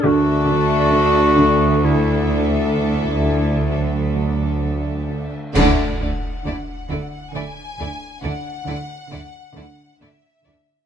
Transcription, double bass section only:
0.07 D2
5.55 D2
6.01 D2
6.46 D2
6.90 D2
7.35 D2
7.79 D2
8.23 D2
8.67 D2
9.12 D2
9.56 D2
10.01 D2
10.46 D2

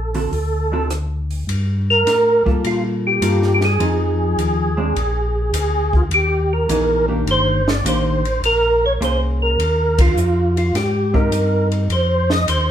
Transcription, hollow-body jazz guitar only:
0.14 D3 C4 F#4 A4
0.72 D3 C4 F#4 A4
2.46 G3 A#3 F4 A4
3.22 G3 A#3 F4 A4
3.80 F3 C4 D#4 G#4
4.77 G#3 C4 D4
6.69 E3 B3 D#4 G#4
7.08 D#3 A#3 D4 G4
7.85 D#3 A#3 D4 G4
9.01 A#3 C#4 G#4 C5
11.14 C4 D#4 G4

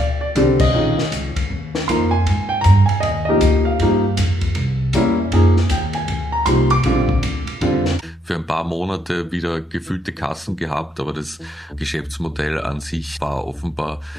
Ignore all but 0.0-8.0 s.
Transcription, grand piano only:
Already playing: D5
0.21 D5
0.36 D3 G3 C4 G4
0.60 D#5
0.74 D#3 G#3 C#4 F4
1.88 F3 A#3 D#4 A#4 C6
2.11 G#5
2.49 G5
2.61 A#5
2.86 G#5
3.00 D#5
3.25 F3 A#3 D#4 D#5
3.30 G4
3.65 F5
3.81 F3 A#3 D#4 G4
4.94 G3 A#3 C#4 E4
5.33 F3 A#3 D#4 G#4
5.71 G5
5.95 G#5
6.32 A#5
6.46 F3 A#3 D#4 G4 C6
6.71 D6
6.85 D3 G3 C4 F4
7.62 D3 G3 C4 F4

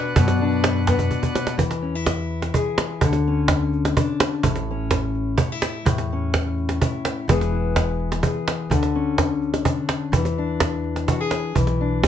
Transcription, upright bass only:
0.16 F#2
1.57 E2
3.01 D2
4.44 A1
5.85 E2
7.28 E1
8.70 D2
10.12 E2
11.55 B1

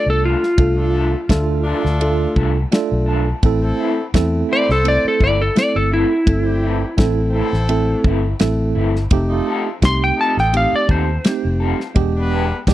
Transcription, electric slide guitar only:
0.10 A4
0.25 F4
4.53 D5
4.72 A4
4.88 D5
5.08 A4
5.24 D5
5.41 A4
5.59 D5
5.76 A4
5.93 E4
9.85 C6
10.04 G5
10.21 A5
10.40 G5
10.57 F5
10.76 D5
10.91 C5

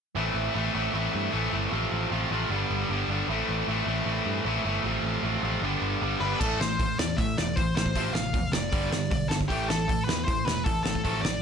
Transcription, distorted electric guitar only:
0.16 A2 E3 A3
0.55 A2 E3 A3
0.73 A2 E3 A3
0.93 A2 E3 A3
1.32 A2 E3 A3
1.52 A2 E3 A3
1.72 F2 C3 F3
2.11 F2 C3 F3
2.31 F2 C3 F3
2.51 G2 D3 G3
2.90 G2 D3 G3
3.10 G2 D3 G3
3.30 A2 E3 A3
3.69 A2 E3 A3
3.88 A2 E3 A3
4.07 A2 E3 A3
4.45 A2 E3 A3
4.64 A2 E3 A3
4.85 F2 C3 F3
5.24 F2 C3 F3
5.43 F2 C3 F3
5.63 G2 D3 G3
6.02 G2 D3 G3
6.23 G2 D3 G3
6.42 A2 E3 A3
6.61 A2 E3
6.80 A2 E3
7.00 A2 E3
7.18 A2 E3
7.38 A2 E3
7.56 A2 E3
7.76 A2 E3
7.96 F2 C3 F3
8.15 F2 C3
8.34 F2 C3
8.53 F2 C3
8.72 G2 D3 G3
8.91 G2 D3
9.11 G2 D3
9.30 G2 D3
9.48 A2 E3 A3
9.68 A2 E3
9.88 A2 E3
10.08 A2 E3
10.26 A2 E3
10.45 A2 E3
10.64 A2 E3
10.83 A2 E3
11.04 F2 C3 F3
11.24 F2 C3

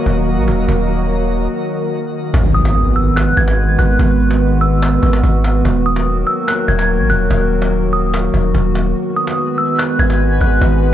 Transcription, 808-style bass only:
0.06 D#1
0.37 A#1
0.48 D#1
0.68 D#1
2.34 G#1
3.37 G#1
3.79 G#1
3.99 G#1
5.03 G#1
5.24 G#1
5.65 D#1
6.68 D#1
7.00 A#1
7.10 D#1
7.31 D#1
8.34 D#1
8.55 D#1
9.99 G#1
10.41 G#1
10.62 G#1

